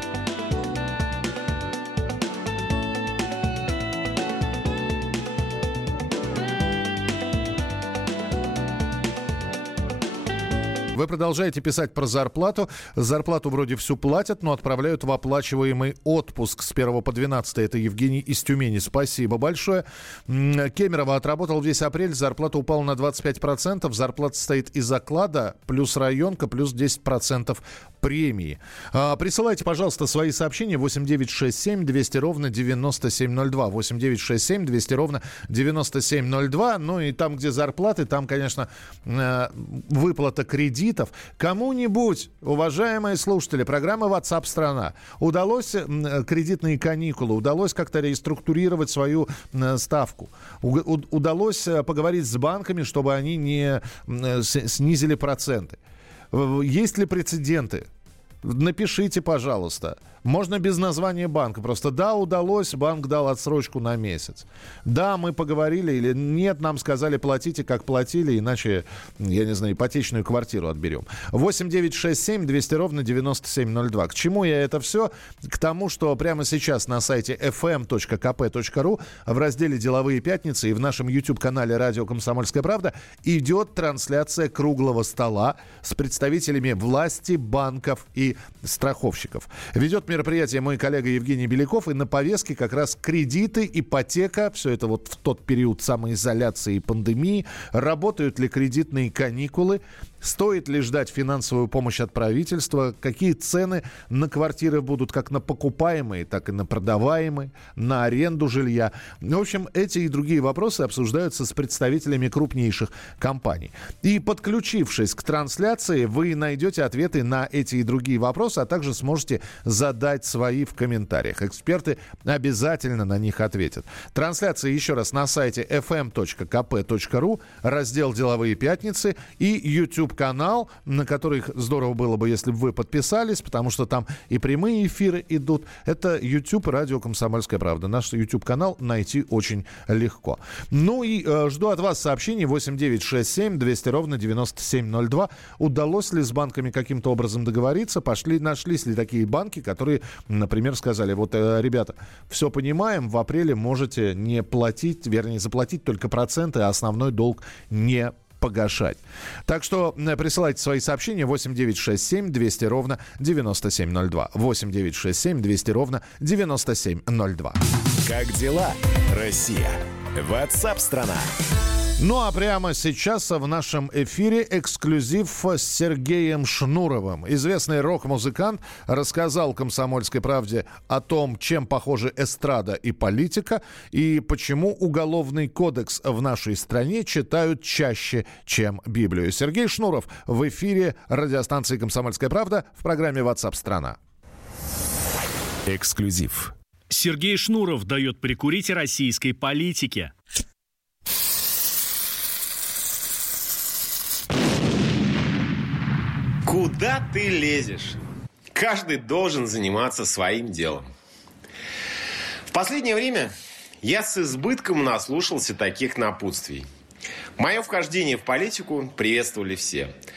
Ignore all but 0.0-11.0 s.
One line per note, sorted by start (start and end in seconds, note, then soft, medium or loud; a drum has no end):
0.00 0.52 G2 medium
0.00 0.13 G3 medium
0.00 0.47 B3 medium
0.00 0.29 D4 medium
0.00 0.47 E4 medium
0.00 0.13 E4 medium
0.00 0.48 G4 medium
0.00 0.13 B4 medium
0.00 0.48 D5 medium
0.00 muted clean electric guitar stroke soft
0.00 closed hi-hat medium
0.14 0.23 G1 medium
0.14 0.23 B3 medium
0.14 closed hi-hat soft
0.27 0.47 G3 medium
0.27 0.47 E4 medium
0.27 0.52 E4 medium
0.27 0.47 B4 loud
0.27 snare loud
0.27 closed hi-hat medium
0.39 0.48 A3 medium
0.39 closed hi-hat soft
0.50 0.69 B1 medium
0.50 1.20 B2 medium
0.50 2.42 A3 medium
0.50 2.42 D4 medium
0.50 2.42 F#4 medium
0.50 0.74 F#4 medium
0.50 0.57 A4 medium
0.50 muted clean electric guitar stroke soft
0.50 kick medium
0.50 closed hi-hat medium
0.58 2.46 B4 medium
0.64 0.73 B3 medium
0.64 closed hi-hat soft
0.75 0.93 B1 loud
0.75 0.85 B3 medium
0.75 1.21 D4 medium
0.75 closed hi-hat medium
0.88 muted clean electric guitar stroke soft
0.88 closed hi-hat soft
1.00 1.09 A3 medium
1.00 kick medium
1.00 closed hi-hat medium
1.11 1.30 B1 medium
1.11 closed hi-hat soft
1.24 2.19 D4 medium
1.24 muted clean electric guitar stroke soft
1.24 snare loud
1.24 closed hi-hat medium
1.36 1.45 B3 medium
1.36 closed hi-hat soft
1.48 1.67 F#1 medium
1.48 1.58 A3 medium
1.48 kick medium
1.48 closed hi-hat medium
1.61 1.71 F#3 medium
1.61 1.71 D4 medium
1.61 1.71 A4 medium
1.61 closed hi-hat medium
1.73 1.82 B3 medium
1.73 closed hi-hat medium
1.85 closed hi-hat soft
1.97 2.16 A1 medium
1.97 2.08 F#3 medium
1.97 2.08 D4 medium
1.97 2.08 A4 medium
1.97 muted clean electric guitar stroke soft
1.97 kick medium
1.97 closed hi-hat medium
2.09 2.19 B3 medium
2.09 closed hi-hat medium
2.21 2.42 F#3 medium
2.21 2.42 D4 medium
2.21 2.42 A4 loud
2.21 muted clean electric guitar stroke soft
2.21 snare loud
2.21 closed hi-hat medium
2.34 closed hi-hat soft
2.46 2.64 G#1 medium
2.46 2.55 A3 medium
2.46 3.22 A4 loud
2.46 closed hi-hat medium
2.58 2.67 F#3 medium
2.58 closed hi-hat medium
2.69 2.89 A1 loud
2.69 3.40 A2 medium
2.69 4.13 A3 medium
2.69 2.80 A3 medium
2.69 4.14 C#4 medium
2.69 4.14 E4 medium
2.69 4.15 C#5 medium
2.69 kick medium
2.69 closed hi-hat medium
2.83 muted clean electric guitar stroke soft
2.83 closed hi-hat soft
2.95 3.04 B3 medium
2.95 closed hi-hat medium
3.07 3.25 A1 medium
3.07 closed hi-hat soft
3.19 3.71 F#4 medium
3.19 muted clean electric guitar stroke soft
3.19 snare loud
3.19 closed hi-hat medium
3.32 3.41 C#4 medium
3.32 closed hi-hat soft
3.43 3.62 B1 medium
3.43 3.52 A3 medium
3.43 kick medium
3.43 closed hi-hat medium
3.56 3.66 E3 medium
3.56 3.66 C#4 medium
3.56 3.66 A4 medium
3.56 closed hi-hat medium
3.68 3.77 B3 medium
3.68 4.17 E4 medium
3.68 kick medium
3.68 closed hi-hat medium
3.80 3.89 A1 medium
3.80 closed hi-hat soft
3.92 4.03 E3 medium
3.92 4.03 C#4 medium
3.92 4.03 A4 medium
3.92 muted clean electric guitar stroke soft
3.92 closed hi-hat medium
4.05 4.14 A1 medium
4.05 4.14 B3 medium
4.05 closed hi-hat medium
4.16 4.37 E3 medium
4.16 4.62 A3 soft
4.16 4.65 C#4 soft
4.16 4.38 C#4 medium
4.16 4.65 E4 soft
4.16 4.40 F#4 medium
4.16 4.38 A4 loud
4.16 4.66 C#5 soft
4.16 snare loud
4.16 closed hi-hat medium
4.29 4.38 A3 medium
4.29 closed hi-hat soft
4.41 4.59 A#1 medium
4.41 4.64 A4 medium
4.41 muted clean electric guitar stroke soft
4.41 kick medium
4.41 closed hi-hat medium
4.53 4.63 B3 medium
4.53 closed hi-hat soft
4.63 4.84 B1 loud
4.63 5.34 B2 medium
4.63 6.08 A3 medium
4.63 4.75 B3 medium
4.63 6.08 D4 medium
4.63 6.09 F#4 medium
4.63 5.11 A4 loud
4.63 6.09 B4 medium
4.63 kick medium
4.63 closed hi-hat medium
4.78 muted clean electric guitar stroke soft
4.78 closed hi-hat soft
4.90 4.99 A3 medium
4.90 kick medium
4.90 closed hi-hat medium
5.01 5.20 B1 medium
5.01 closed hi-hat soft
5.14 6.09 A4 medium
5.14 muted clean electric guitar stroke soft
5.14 snare loud
5.14 closed hi-hat medium
5.26 5.36 B3 medium
5.26 closed hi-hat soft
5.38 5.57 B1 medium
5.38 5.48 A3 medium
5.38 kick medium
5.38 closed hi-hat medium
5.50 5.61 F#3 medium
5.50 5.61 D4 medium
5.50 5.61 A4 medium
5.50 closed hi-hat medium
5.63 5.72 B3 medium
5.63 kick medium
5.63 closed hi-hat medium
5.75 5.84 B2 medium
5.75 closed hi-hat soft
5.87 5.97 B1 medium
5.87 5.98 F#3 medium
5.87 5.98 D4 medium
5.87 5.98 A4 medium
5.87 muted clean electric guitar stroke soft
5.87 kick medium
5.87 closed hi-hat medium
6.00 6.09 D2 medium
6.00 6.09 B3 medium
6.00 closed hi-hat medium
6.11 6.43 F#3 medium
6.11 6.60 A3 medium
6.11 6.17 C#4 soft
6.11 6.43 D4 medium
6.11 6.61 F#4 soft
6.11 6.43 A4 loud
6.11 6.60 B4 medium
6.11 muted clean electric guitar stroke soft
6.11 snare medium
6.11 closed hi-hat medium
6.17 6.58 D4 soft
6.23 6.33 B1 medium
6.23 closed hi-hat soft
6.36 6.54 B2 medium
6.36 6.46 A3 medium
6.36 7.12 G4 loud
6.36 closed hi-hat medium
6.48 6.58 F#3 medium
6.48 closed hi-hat soft
6.59 6.79 G1 loud
6.59 7.30 G2 medium
6.59 8.27 G3 medium
6.59 6.70 G3 medium
6.59 8.27 D4 medium
6.59 8.28 E4 medium
6.59 8.28 B4 medium
6.59 kick medium
6.59 closed hi-hat medium
6.72 muted clean electric guitar stroke soft
6.72 closed hi-hat soft
6.85 6.94 A3 medium
6.85 closed hi-hat medium
6.97 7.15 G1 medium
6.97 closed hi-hat soft
7.09 7.61 E4 medium
7.09 muted clean electric guitar stroke soft
7.09 snare loud
7.09 closed hi-hat medium
7.21 7.31 B3 medium
7.21 closed hi-hat soft
7.33 7.52 A1 medium
7.33 7.43 A3 medium
7.33 kick medium
7.33 closed hi-hat medium
7.45 7.56 G3 medium
7.45 7.56 E4 medium
7.45 7.56 B4 medium
7.45 closed hi-hat medium
7.58 7.67 B3 medium
7.58 8.10 D4 medium
7.58 kick medium
7.58 closed hi-hat medium
7.70 7.80 G1 medium
7.70 closed hi-hat soft
7.82 7.93 G3 medium
7.82 7.93 E4 medium
7.82 7.93 B4 medium
7.82 muted clean electric guitar stroke soft
7.82 closed hi-hat medium
7.95 8.04 G1 medium
7.95 8.04 B3 medium
7.95 closed hi-hat medium
8.06 8.28 G3 medium
8.06 8.27 E4 medium
8.06 8.35 E4 medium
8.06 8.28 B4 loud
8.06 snare loud
8.06 closed hi-hat medium
8.19 8.29 A3 medium
8.19 closed hi-hat soft
8.30 8.50 B1 medium
8.30 9.01 B2 medium
8.30 10.22 A3 medium
8.30 10.22 D4 soft
8.30 10.23 F#4 medium
8.30 8.58 F#4 medium
8.30 10.23 B4 medium
8.30 muted clean electric guitar stroke soft
8.30 kick loud
8.30 closed hi-hat medium
8.44 8.53 B3 medium
8.44 closed hi-hat soft
8.56 8.74 B1 medium
8.56 8.65 B3 medium
8.56 9.05 D4 medium
8.56 closed hi-hat medium
8.68 muted clean electric guitar stroke soft
8.68 closed hi-hat soft
8.80 8.89 A3 medium
8.80 kick medium
8.80 closed hi-hat medium
8.92 9.11 B1 medium
8.92 closed hi-hat soft
9.04 9.99 D4 medium
9.04 muted clean electric guitar stroke soft
9.04 snare loud
9.04 closed hi-hat medium
9.16 9.26 B3 medium
9.16 closed hi-hat soft
9.29 9.47 F#1 medium
9.29 9.38 A3 medium
9.29 kick medium
9.29 closed hi-hat medium
9.41 9.52 F#3 medium
9.41 9.52 D4 medium
9.41 9.51 A4 medium
9.41 closed hi-hat medium
9.53 9.63 B3 medium
9.53 closed hi-hat medium
9.65 closed hi-hat soft
9.77 9.96 A1 medium
9.77 9.88 F#3 medium
9.77 9.88 D4 medium
9.77 9.88 A4 medium
9.77 muted clean electric guitar stroke soft
9.77 kick medium
9.77 closed hi-hat medium
9.90 9.99 B3 medium
9.90 closed hi-hat medium
10.02 10.23 F#3 medium
10.02 10.23 D4 medium
10.02 10.23 A4 loud
10.02 muted clean electric guitar stroke soft
10.02 snare loud
10.02 closed hi-hat medium
10.14 closed hi-hat soft
10.26 10.45 G#1 medium
10.26 10.36 A3 medium
10.26 10.95 G4 loud
10.26 closed hi-hat medium
10.39 10.48 F#3 medium
10.39 closed hi-hat soft
10.50 10.69 A1 medium
10.50 10.95 A2 medium
10.50 10.95 A3 medium
10.50 10.60 A3 medium
10.50 10.95 C#4 medium
10.50 10.95 E4 medium
10.50 10.95 C#5 medium
10.50 kick medium
10.50 closed hi-hat medium
10.63 muted clean electric guitar stroke soft
10.63 closed hi-hat soft
10.75 10.84 B3 medium
10.75 closed hi-hat medium
10.88 10.95 A1 medium
10.88 closed hi-hat soft